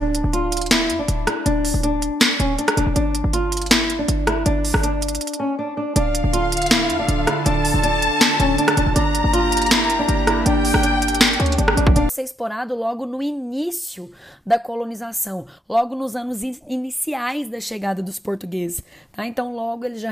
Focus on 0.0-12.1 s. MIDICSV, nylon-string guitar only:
0, 0, Header, 1, 2, 480
1, 0, Start_track
1, 0, Tempo, 375000
1, 1869, Time_signature, 4, 2, 24, 8
1, 15478, End_track
2, 0, Start_track
2, 0, Title_t, "Nylon-string guitar"
2, 0, Program_c, 0, 24
2, 0, Note_on_c, 0, 62, 102
2, 401, Note_off_c, 0, 62, 0
2, 425, Note_on_c, 0, 65, 84
2, 878, Note_off_c, 0, 65, 0
2, 910, Note_on_c, 0, 64, 83
2, 1248, Note_off_c, 0, 64, 0
2, 1267, Note_on_c, 0, 62, 77
2, 1606, Note_off_c, 0, 62, 0
2, 1626, Note_on_c, 0, 64, 75
2, 1822, Note_off_c, 0, 64, 0
2, 1868, Note_on_c, 0, 62, 98
2, 2319, Note_off_c, 0, 62, 0
2, 2348, Note_on_c, 0, 62, 85
2, 3025, Note_off_c, 0, 62, 0
2, 3070, Note_on_c, 0, 61, 79
2, 3264, Note_off_c, 0, 61, 0
2, 3310, Note_on_c, 0, 62, 78
2, 3504, Note_off_c, 0, 62, 0
2, 3547, Note_on_c, 0, 62, 81
2, 3743, Note_off_c, 0, 62, 0
2, 3786, Note_on_c, 0, 62, 103
2, 4238, Note_off_c, 0, 62, 0
2, 4267, Note_on_c, 0, 65, 76
2, 4719, Note_off_c, 0, 65, 0
2, 4744, Note_on_c, 0, 64, 76
2, 5085, Note_off_c, 0, 64, 0
2, 5105, Note_on_c, 0, 62, 85
2, 5445, Note_off_c, 0, 62, 0
2, 5469, Note_on_c, 0, 64, 78
2, 5664, Note_off_c, 0, 64, 0
2, 5709, Note_on_c, 0, 62, 93
2, 6160, Note_off_c, 0, 62, 0
2, 6185, Note_on_c, 0, 62, 81
2, 6863, Note_off_c, 0, 62, 0
2, 6906, Note_on_c, 0, 61, 75
2, 7102, Note_off_c, 0, 61, 0
2, 7151, Note_on_c, 0, 62, 74
2, 7345, Note_off_c, 0, 62, 0
2, 7388, Note_on_c, 0, 62, 78
2, 7583, Note_off_c, 0, 62, 0
2, 7630, Note_on_c, 0, 62, 106
2, 8081, Note_off_c, 0, 62, 0
2, 8106, Note_on_c, 0, 65, 86
2, 8559, Note_off_c, 0, 65, 0
2, 8592, Note_on_c, 0, 64, 83
2, 8929, Note_off_c, 0, 64, 0
2, 8950, Note_on_c, 0, 62, 78
2, 9288, Note_off_c, 0, 62, 0
2, 9312, Note_on_c, 0, 64, 76
2, 9505, Note_off_c, 0, 64, 0
2, 9550, Note_on_c, 0, 62, 98
2, 10001, Note_off_c, 0, 62, 0
2, 10030, Note_on_c, 0, 62, 84
2, 10706, Note_off_c, 0, 62, 0
2, 10752, Note_on_c, 0, 61, 82
2, 10946, Note_off_c, 0, 61, 0
2, 10989, Note_on_c, 0, 62, 78
2, 11183, Note_off_c, 0, 62, 0
2, 11228, Note_on_c, 0, 62, 84
2, 11423, Note_off_c, 0, 62, 0
2, 11466, Note_on_c, 0, 62, 107
2, 11918, Note_off_c, 0, 62, 0
2, 11948, Note_on_c, 0, 65, 78
2, 12399, Note_off_c, 0, 65, 0
2, 12428, Note_on_c, 0, 64, 77
2, 12766, Note_off_c, 0, 64, 0
2, 12790, Note_on_c, 0, 62, 87
2, 13128, Note_off_c, 0, 62, 0
2, 13152, Note_on_c, 0, 64, 80
2, 13346, Note_off_c, 0, 64, 0
2, 13389, Note_on_c, 0, 62, 100
2, 13840, Note_off_c, 0, 62, 0
2, 13865, Note_on_c, 0, 62, 84
2, 14543, Note_off_c, 0, 62, 0
2, 14586, Note_on_c, 0, 61, 78
2, 14782, Note_off_c, 0, 61, 0
2, 14832, Note_on_c, 0, 62, 81
2, 15026, Note_off_c, 0, 62, 0
2, 15071, Note_on_c, 0, 62, 85
2, 15265, Note_off_c, 0, 62, 0
2, 15314, Note_on_c, 0, 62, 101
2, 15478, Note_off_c, 0, 62, 0
2, 15478, End_track
0, 0, End_of_file